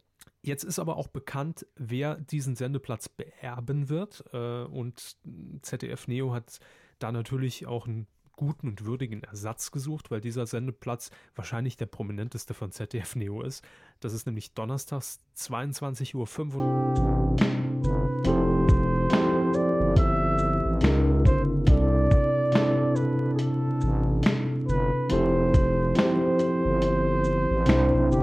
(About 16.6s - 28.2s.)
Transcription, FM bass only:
16.98 17.37 A1 medium
17.84 18.06 G1 medium
18.26 19.07 F1 loud
19.80 20.61 G1 medium
20.65 20.81 A1 medium
20.83 21.27 C#2 medium
21.26 21.70 G1 medium
21.68 22.08 C2 loud
23.84 24.22 A1 medium
24.69 24.92 G1 medium
25.12 25.93 F1 loud
26.65 27.47 G1 medium
27.51 27.67 A1 medium
27.69 27.91 C2 loud
27.94 28.10 B1 medium
28.11 28.22 G1 loud

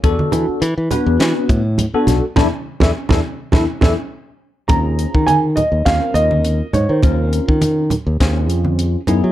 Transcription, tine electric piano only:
0.04 0.62 B3 medium
0.04 0.62 D4 medium
0.04 0.62 F#4 medium
0.04 0.63 A4 loud
0.91 1.61 B3 medium
0.91 1.61 D4 medium
0.91 1.61 F#4 medium
0.91 1.61 B4 medium
1.94 2.24 B3 medium
1.94 2.24 D4 medium
1.94 2.24 F#4 medium
1.94 2.23 A4 medium
2.37 2.47 D4 loud
2.37 2.47 E4 loud
2.37 2.47 A4 medium
2.81 2.90 D4 medium
2.81 2.90 E4 loud
2.81 2.90 A4 medium
3.11 3.19 D4 medium
3.11 3.19 E4 medium
3.11 3.19 A4 medium
3.53 3.63 D4 medium
3.53 3.63 E4 medium
3.53 3.63 A4 medium
3.83 3.93 D4 loud
3.83 3.93 E4 medium
3.83 3.93 A4 medium
4.69 5.49 C4 medium
4.69 5.49 C#4 medium
4.69 5.49 F4 medium
4.69 5.49 G#4 medium
5.86 6.66 C4 medium
5.86 6.66 C#4 medium
5.86 6.66 F4 medium
5.86 6.66 A#4 medium
7.03 7.83 C4 medium
7.03 7.83 C#4 medium
7.03 7.83 F4 medium
7.03 7.83 A#4 medium
8.20 9.00 C4 medium
8.20 9.00 C#4 medium
8.20 9.00 F4 medium
8.20 9.00 G#4 medium
9.08 9.31 B3 medium
9.08 9.31 D#4 medium
9.08 9.31 E4 medium
9.08 9.31 G#4 medium

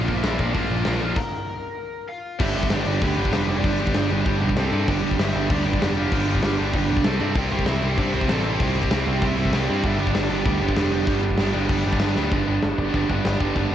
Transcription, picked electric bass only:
0.08 0.20 A#1 medium
0.23 0.36 A#1 medium
0.39 0.51 A#1 medium
0.55 0.67 A#1 medium
0.70 0.82 A#1 medium
0.86 0.98 A#1 loud
1.02 1.14 A#1 medium
2.40 2.54 G1 loud
2.56 2.70 G1 medium
2.72 2.85 G1 medium
2.87 3.01 G1 medium
3.02 3.16 D2 medium
3.18 3.32 G1 medium
3.34 3.61 F1 loud
3.64 3.91 G1 loud
3.95 4.09 G1 medium
4.11 4.25 G1 medium
4.26 4.40 G1 medium
4.43 4.56 B1 medium
4.57 4.71 C2 loud
4.72 4.86 G2 loud
4.88 5.02 G1 loud
5.04 5.18 G1 medium
5.19 5.33 G1 medium
5.35 5.48 G1 medium
5.50 5.64 D2 loud
5.66 5.80 G1 medium
5.82 6.09 F1 loud
6.12 6.40 G1 loud
6.43 6.57 G1 medium
6.60 6.73 G1 medium
6.74 6.88 G1 loud
6.90 7.03 B1 loud
7.04 7.18 C2 medium
7.20 7.34 G2 loud
7.35 7.49 C2 loud
7.51 7.65 C2 medium
7.67 7.81 C2 medium
7.82 7.96 C2 medium
7.97 8.11 G2 loud
8.14 8.27 C2 medium
8.28 8.56 A1 loud
8.60 8.88 C2 loud
8.91 9.04 C2 medium
9.07 9.20 C2 medium
9.22 9.36 C2 loud
9.38 9.51 C2 medium
9.54 9.67 C2 loud
9.70 9.83 G2 loud
9.84 9.97 G1 loud
10.00 10.14 G1 medium
10.15 10.28 G1 medium
10.31 10.44 G1 medium
10.46 10.59 D2 medium
10.61 10.75 G1 loud
10.76 11.04 F1 loud
11.07 11.35 G1 loud
11.38 11.52 G1 medium
11.55 11.68 G1 medium
11.69 11.83 G1 loud
11.86 11.99 G1 loud
12.01 12.14 G1 loud
12.16 12.30 D2 medium
12.32 12.41 G1 loud
12.48 12.57 G1 medium
12.63 12.73 G1 medium
12.78 12.88 G1 medium
12.94 13.04 G1 loud
13.10 13.19 G1 loud
13.26 13.35 G1 loud
13.41 13.50 G1 medium
13.56 13.65 G1 loud
13.72 13.75 G1 medium

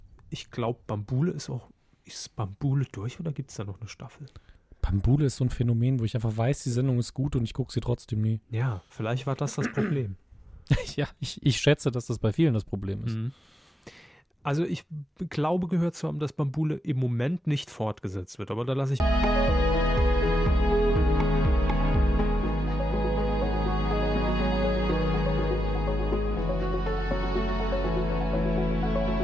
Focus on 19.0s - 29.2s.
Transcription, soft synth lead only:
19.00 19.25 E5 loud
19.24 19.37 D#5 loud
19.35 19.50 C#5 loud
19.49 20.24 B4 loud
20.22 21.94 G#4 medium
22.43 23.43 B4 medium
23.42 23.94 F#5 loud
23.92 24.43 D#5 loud
24.41 24.91 C#5 loud
24.90 26.13 B4 medium

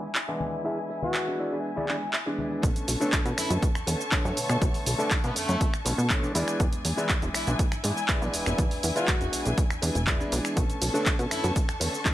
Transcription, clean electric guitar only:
0.15 muted clean electric guitar stroke medium
0.28 muted clean electric guitar stroke soft
0.52 muted clean electric guitar stroke soft
0.65 0.77 E4 loud
0.65 0.78 G#4 loud
0.65 0.78 E5 loud
0.90 muted clean electric guitar stroke medium
1.02 muted clean electric guitar stroke soft
1.39 1.58 E4 medium
1.39 1.58 G#4 medium
1.39 1.58 D5 medium
1.76 1.88 E4 loud
1.76 1.95 G#4 loud
1.76 1.95 D5 loud
1.89 2.12 G#5 medium
2.13 2.16 E5 medium
2.13 muted clean electric guitar stroke medium
2.26 muted clean electric guitar stroke soft
2.51 muted clean electric guitar stroke soft
2.63 muted clean electric guitar stroke loud
2.75 muted clean electric guitar stroke soft
3.00 3.19 D4 medium
3.00 3.19 A4 medium
3.00 3.19 B4 medium
3.00 3.19 C#5 medium
3.37 muted clean electric guitar stroke medium
3.50 muted clean electric guitar stroke soft
3.87 muted clean electric guitar stroke loud
3.99 muted clean electric guitar stroke soft
4.11 4.37 D4 medium
4.11 4.37 A4 medium
4.11 4.37 B4 medium
4.11 4.37 C#5 loud
4.61 muted clean electric guitar stroke loud
4.74 muted clean electric guitar stroke soft
4.98 5.17 D4 medium
4.98 5.17 A4 medium
4.98 5.17 B4 medium
4.98 5.18 D5 medium
5.35 muted clean electric guitar stroke loud
5.48 muted clean electric guitar stroke soft
5.85 muted clean electric guitar stroke loud
5.98 muted clean electric guitar stroke soft
6.10 6.34 D4 medium
6.10 6.35 A4 medium
6.10 6.34 B4 medium
6.10 6.35 C#5 loud
6.35 6.65 E4 loud
6.35 6.65 G#4 medium
6.35 6.65 B4 medium
6.35 6.65 D5 loud
6.72 muted clean electric guitar stroke soft
6.97 7.16 E4 medium
6.97 7.16 G#4 medium
6.97 7.16 B4 medium
6.97 7.16 D5 medium
7.34 muted clean electric guitar stroke medium
7.47 muted clean electric guitar stroke soft
7.59 muted clean electric guitar stroke soft
7.84 muted clean electric guitar stroke loud
7.96 muted clean electric guitar stroke soft
8.09 8.33 E4 medium
8.09 8.34 G#4 medium
8.09 8.34 B4 medium
8.09 8.34 D5 loud
8.58 muted clean electric guitar stroke loud
8.71 muted clean electric guitar stroke soft
8.96 9.14 E4 medium
8.96 9.14 G#4 medium
8.96 9.14 B4 medium
8.96 9.15 D5 medium
9.32 muted clean electric guitar stroke medium
9.45 muted clean electric guitar stroke soft
9.82 muted clean electric guitar stroke loud
9.95 muted clean electric guitar stroke soft
10.07 10.32 E4 medium
10.07 10.32 G#4 medium
10.07 10.32 B4 medium
10.07 10.32 D5 loud
10.56 muted clean electric guitar stroke loud
10.69 muted clean electric guitar stroke soft
10.94 11.12 D4 medium
10.94 11.13 A4 medium
10.94 11.13 B4 medium
10.94 11.13 C#5 medium
11.31 muted clean electric guitar stroke loud
11.43 muted clean electric guitar stroke soft
11.80 muted clean electric guitar stroke loud
11.93 muted clean electric guitar stroke soft
12.05 12.13 D4 medium
12.05 12.13 A4 medium
12.05 12.13 B4 medium
12.05 12.13 D5 loud

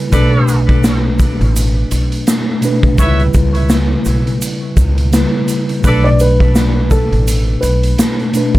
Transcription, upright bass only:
0.13 1.37 B1 loud
1.41 1.83 A1 medium
1.92 2.21 B1 medium
2.98 3.28 C#2 loud
3.35 3.94 C#2 loud
4.06 4.35 B1 medium
4.77 5.24 C#2 medium
5.84 7.08 B1 loud
7.12 7.54 A1 medium
7.63 7.92 B1 medium

